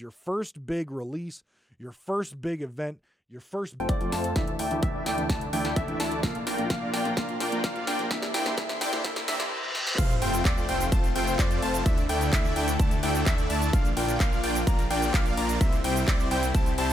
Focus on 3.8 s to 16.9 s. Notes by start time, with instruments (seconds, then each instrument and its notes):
Already playing: analog synth pad F4 A4 C5 A5, riser
3.89 detuned saw bass F1, supersaw synth A3 C4 F4 C5 D5, grand piano D5, kick, closed hi-hat
4.00 felt piano F3 A3 C4 F4, closed hi-hat
4.12 detuned saw bass F2, supersaw synth A3 C4 F4 C5 A5, grand piano A5, snare, open hi-hat
4.24 closed hi-hat
4.35 detuned saw bass D2, felt piano E3 A3 D4 E4, supersaw synth A3 D4 E4 D5 E5, analog synth pad E4 D5, grand piano E5, kick, snare, closed hi-hat
4.48 closed hi-hat
4.59 detuned saw bass D2, supersaw synth A3 D4 E4 D5 G5, grand piano G5, open hi-hat
4.70 felt piano E3 A3 D4 E4, closed hi-hat
4.83 detuned saw bass D2, supersaw synth D4 D5, grand piano E5, kick, closed hi-hat
5.06 detuned saw bass D2, supersaw synth A3 D4 E4 D5 G5, grand piano G5, snare, open hi-hat
5.17 felt piano E3 A3 D4 E4, closed hi-hat
5.29 detuned saw bass D2, supersaw synth A3 D4 E4 D5 A5, grand piano A5, kick, snare, closed hi-hat
5.41 closed hi-hat
5.52 detuned saw bass D2, felt piano E3 A3 D4 E4, supersaw synth A3 D4 E4 D5 G5, grand piano G5, open hi-hat
5.65 snare, closed hi-hat
5.76 detuned saw bass D2, supersaw synth A3 D4 E4 D5 E5, grand piano E5, kick, closed hi-hat
5.88 felt piano E3 A3 D4 E4, closed hi-hat
6.00 detuned saw bass D2, supersaw synth A3 D4 E4 D5 A5, grand piano A5, snare, open hi-hat
6.12 closed hi-hat
6.23 detuned saw bass A#1, felt piano A#2 F3 A#3 D4 F4, supersaw synth A#3 D4 F4 D5 F5, analog synth pad F4 A#4 A#5, grand piano F5, kick, snare, closed hi-hat
6.35 closed hi-hat
6.47 detuned saw bass A#1, supersaw synth A#3 D4 F4 D5 G5, grand piano G5, snare, open hi-hat
6.58 felt piano A#2 F3 A#3 D4 F4, closed hi-hat
6.70 detuned saw bass A#1, supersaw synth A#3 D4 F4 D5 F5, grand piano F5, kick, snare, closed hi-hat
6.94 detuned saw bass A#1, supersaw synth A#3 D4 F4 D5 G5, grand piano G5, snare, open hi-hat
7.05 felt piano A#2 F3 A#3 D4 F4, closed hi-hat
7.16 detuned saw bass A#1, felt piano A#2 F3 A#3 D4 F4, supersaw synth A#3 D4 F4 D5, grand piano F5, kick, snare, closed hi-hat
7.29 closed hi-hat
7.40 detuned saw bass A#1, supersaw synth A#3 D4 F4 D5 G5, grand piano G5, snare, open hi-hat
7.52 felt piano A#2 F3 A#3 D4 F4, closed hi-hat
7.64 detuned saw bass A#1, supersaw synth A#3 D4 F4 D5 F5, grand piano F5, kick, snare, closed hi-hat
7.76 closed hi-hat
7.87 detuned saw bass A#1, supersaw synth A#3 D4 F4 D5 G5, grand piano G5, snare, open hi-hat
7.98 felt piano A#2 F3 A#3 D4 F4, closed hi-hat
8.10 detuned saw bass C2, felt piano A#2 E3 A#3 D4 E4, supersaw synth A#3 D4 E4 D5 E5, analog synth pad G4 C5 E5 C6, grand piano E5, kick, snare, closed hi-hat
8.22 snare, closed hi-hat
8.34 detuned saw bass C2, supersaw synth A#3 D4 E4 D5 G5, grand piano G5, snare, open hi-hat
8.45 felt piano A#2 E3 A#3 D4 E4, snare, closed hi-hat
8.57 detuned saw bass C2, felt piano A#2 E3 A#3 D4 E4, supersaw synth A#3 D4 E4 D5 E5, grand piano E5, kick, snare, closed hi-hat
8.69 snare
8.81 detuned saw bass C2, supersaw synth A#3 D4 E4 D5 G5, grand piano G5, snare, open hi-hat
8.92 felt piano A#2 E3 A#3 D4 E4, snare, closed hi-hat
9.04 detuned saw bass C2, felt piano A#2 E3 A#3 D4 E4, supersaw synth A#3 D4 E4 D5 E5, grand piano E5, kick, snare, closed hi-hat, reverse cymbal
9.16 snare, closed hi-hat
9.27 detuned saw bass C2, felt piano A#2 E3 A#3 D4 E4, supersaw synth A#3 D4 E4 D5 E5, grand piano E5, snare, open hi-hat
9.40 snare, closed hi-hat
9.75 snare
9.87 snare
9.98 detuned saw bass F1, supersaw synth A3 C4 F4 C5 F5, analog synth pad A3 C4 F4, grand piano F5, kick, closed hi-hat, crash, sub drop, shaker
10.10 closed hi-hat, shaker
10.22 detuned saw bass F1, supersaw synth A3 C4 F4 C5 G5, grand piano G5, open hi-hat
10.34 closed hi-hat, shaker
10.45 detuned saw bass F1, supersaw synth A3 D5, grand piano D5, kick, clap, closed hi-hat, shaker
10.58 shaker
10.69 detuned saw bass F1, supersaw synth A3 C4 F4 C5 G5, grand piano G5, open hi-hat
10.81 closed hi-hat, shaker
10.92 detuned saw bass F1, supersaw synth A3 C4 F4 C5 A5, grand piano A5, kick, closed hi-hat, shaker
11.04 closed hi-hat, shaker
11.16 detuned saw bass F1, supersaw synth A3 C4 F4 C5 G5, grand piano G5, open hi-hat
11.27 closed hi-hat, shaker
11.39 detuned saw bass F2, supersaw synth A3 C4 F4 C5 D5, grand piano D5, kick, clap, closed hi-hat, shaker
11.51 closed hi-hat, shaker
11.62 detuned saw bass F1, supersaw synth A3 C4 F4 C5 A5, grand piano A5, open hi-hat
11.74 closed hi-hat, shaker
11.86 detuned saw bass D2, analog synth pad D3 D4 E4 A4, supersaw synth A3 D4 E4 D5 E5, grand piano E5, kick, closed hi-hat, shaker
11.98 closed hi-hat, shaker
12.09 detuned saw bass D2, supersaw synth A3 D4 E4 D5 G5, grand piano G5, open hi-hat
12.21 closed hi-hat, shaker
12.33 detuned saw bass D2, supersaw synth A3 D4 E4 E5, grand piano E5, kick, clap, closed hi-hat, shaker
12.45 shaker
12.56 detuned saw bass D2, supersaw synth A3 D4 E4 D5 G5, grand piano G5, open hi-hat
12.68 closed hi-hat, shaker
12.80 detuned saw bass D2, supersaw synth A3 D4 E4 D5 A5, grand piano A5, kick, closed hi-hat, shaker
12.91 closed hi-hat, shaker
13.03 detuned saw bass D2, supersaw synth A3 D4 E4 D5 G5, grand piano G5, open hi-hat
13.15 closed hi-hat, shaker
13.26 detuned saw bass D2, supersaw synth A3 D4 E4 D5 E5, grand piano E5, kick, clap, closed hi-hat, shaker
13.38 closed hi-hat, shaker
13.50 detuned saw bass D2, supersaw synth A3 D4 E4 D5 A5, grand piano A5, open hi-hat
13.62 closed hi-hat, shaker
13.73 detuned saw bass A#1, supersaw synth A#3 D4 F4 D5 F5, analog synth pad A#3 F4, grand piano F5, kick, closed hi-hat, shaker
13.85 closed hi-hat, shaker
13.97 detuned saw bass A#1, supersaw synth A#3 D4 F4 D5 G5, grand piano G5, open hi-hat
14.08 closed hi-hat, shaker
14.20 detuned saw bass A#1, supersaw synth A#3 D4 F4 D5 F5, grand piano F5, kick, clap, closed hi-hat, shaker
14.33 shaker
14.44 detuned saw bass A#1, supersaw synth A#3 D4 F4 D5 G5, grand piano G5, open hi-hat
14.55 closed hi-hat, shaker
14.67 detuned saw bass A#1, supersaw synth A#3 D4 F4 D5 A#5, grand piano A#5, kick, closed hi-hat, shaker
14.79 closed hi-hat, shaker
14.90 detuned saw bass A#1, supersaw synth A#3 D4 F4 D5 G5, grand piano G5, open hi-hat
15.02 closed hi-hat, shaker
15.14 detuned saw bass A#1, supersaw synth A#3, grand piano F5, kick, clap, closed hi-hat, shaker
15.26 closed hi-hat, shaker
15.37 detuned saw bass A#1, supersaw synth A#3 D4 F4 D5 A#5, grand piano A#5, open hi-hat
15.49 closed hi-hat, shaker
15.61 detuned saw bass C2, analog synth pad C3 C4 E4 G4, supersaw synth G3 C4 E4 C5 E5, grand piano E5, kick, closed hi-hat, shaker
15.73 closed hi-hat, shaker
15.84 detuned saw bass C2, supersaw synth G3 C4 E4 C5 G5, grand piano G5, open hi-hat
15.96 closed hi-hat, shaker
16.08 detuned saw bass C2, supersaw synth G3 C4 E4 C5 D5, grand piano D5, kick, clap, closed hi-hat, shaker
16.20 shaker
16.31 detuned saw bass C2, supersaw synth G3 C4 E4 C5 G5, grand piano G5, open hi-hat
16.43 closed hi-hat, shaker
16.54 detuned saw bass C2, supersaw synth G3 C4 E4 C5 A5, grand piano A5, kick, closed hi-hat, shaker
16.66 closed hi-hat, shaker
16.78 detuned saw bass C2, supersaw synth G3 C4 E4 C5 A5, grand piano A5, open hi-hat